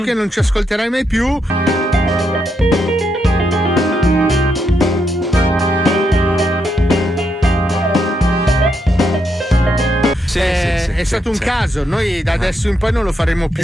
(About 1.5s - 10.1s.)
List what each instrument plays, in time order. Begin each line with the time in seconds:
Already playing: fingered electric bass F2, horn section G3 G#3 D#4 G4, tonewheel organ G#3 C4 D#4 G4
1.67 clean electric guitar F3 G#3 D#4 G4, snare, closed hi-hat
1.92 fingered electric bass F2, horn section G3 G#3 D#4 G4, clean electric guitar F5, kick, closed hi-hat
2.07 clean electric guitar D#5, snare
2.19 clean electric guitar C5, closed hi-hat
2.35 clean electric guitar D#5
2.46 clean electric guitar C5, closed hi-hat
2.59 fingered electric bass F2, clean electric guitar A#4, kick
2.72 clean electric guitar F3 G#3 D#4 G4 C5, snare, closed hi-hat
2.88 clean electric guitar A#4
2.99 clean electric guitar G#4, closed hi-hat
3.15 clean electric guitar A#4
3.25 fingered electric bass F2, horn section G3 G#3 D#4 G4, tonewheel organ G#3 C4 D#4 G#4, clean electric guitar G#4, kick, closed hi-hat
3.40 clean electric guitar F4
3.51 horn section G3 G#3 D#4 G4, tonewheel organ G#3 C4 D#4 G4, clean electric guitar G#4, closed hi-hat
3.65 clean electric guitar F4
3.77 clean electric guitar F3 G#3 D#4 G4, snare, closed hi-hat
3.92 clean electric guitar F4
4.03 fingered electric bass F3, horn section G3 G#3 D#4 G4, clean electric guitar D#4, kick, closed hi-hat
4.29 fingered electric bass C2, clean electric guitar F4, closed hi-hat
4.55 snare, closed hi-hat
4.68 fingered electric bass F2, kick
4.80 clean electric guitar F3 G#3 D#4 G4, snare, closed hi-hat
5.07 closed hi-hat
5.21 snare
5.33 fingered electric bass F2, tonewheel organ G#3 C4 D#4 G4, horn section G#3 A#3 D#4 A#4, kick, closed hi-hat
5.59 horn section G3 G#3 D#4 G4, tonewheel organ G#3 C4 D#4 G4, closed hi-hat
5.85 clean electric guitar F3 G#3 D#4 G4 D#5, snare, closed hi-hat
6.12 fingered electric bass F2, horn section G3 G#3 D#4 G4, clean electric guitar G4 D#5, kick, closed hi-hat
6.38 clean electric guitar G4 D#5, closed hi-hat
6.65 clean electric guitar G#4 F5, closed hi-hat
6.78 fingered electric bass F2, kick
6.90 clean electric guitar F3 G#3 D#4 G4 G#4 F5, snare, closed hi-hat
7.17 clean electric guitar G#4 F5, closed hi-hat
7.42 fingered electric bass F2, horn section G3 G#3 D#4 G4, tonewheel organ G#3 C4 D#4 G4, clean electric guitar F5, kick, closed hi-hat
7.68 horn section G3 G#3 D#4 G4, tonewheel organ G#3 C4 D#4 G4, snare, closed hi-hat
7.95 clean electric guitar F3 G#3 D#4 G4, snare, closed hi-hat
8.21 fingered electric bass F3, horn section G3 G#3 D#4 G4, kick, closed hi-hat
8.47 fingered electric bass C2, clean electric guitar D#5, kick, closed hi-hat
8.62 clean electric guitar F5
8.73 closed hi-hat
8.87 fingered electric bass F2, kick, snare
8.99 clean electric guitar F3 G#3 D#4 G4, snare, closed hi-hat
9.14 clean electric guitar D#5
9.25 open hi-hat
9.40 clean electric guitar C5
9.51 fingered electric bass A#1, tonewheel organ G#3 C4 C#4 F4, horn section G#3 C4 C#4 G#4, kick, closed hi-hat
9.67 clean electric guitar D#5
9.77 tonewheel organ G#3 C4 C#4 G#4, horn section G#3 C4 C#4 G#4, clean electric guitar C5, snare, closed hi-hat
10.03 clean electric guitar A#3 C#4 G#4 C5 C#5, snare, closed hi-hat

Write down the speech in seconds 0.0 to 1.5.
che non ci ascolterai mai più.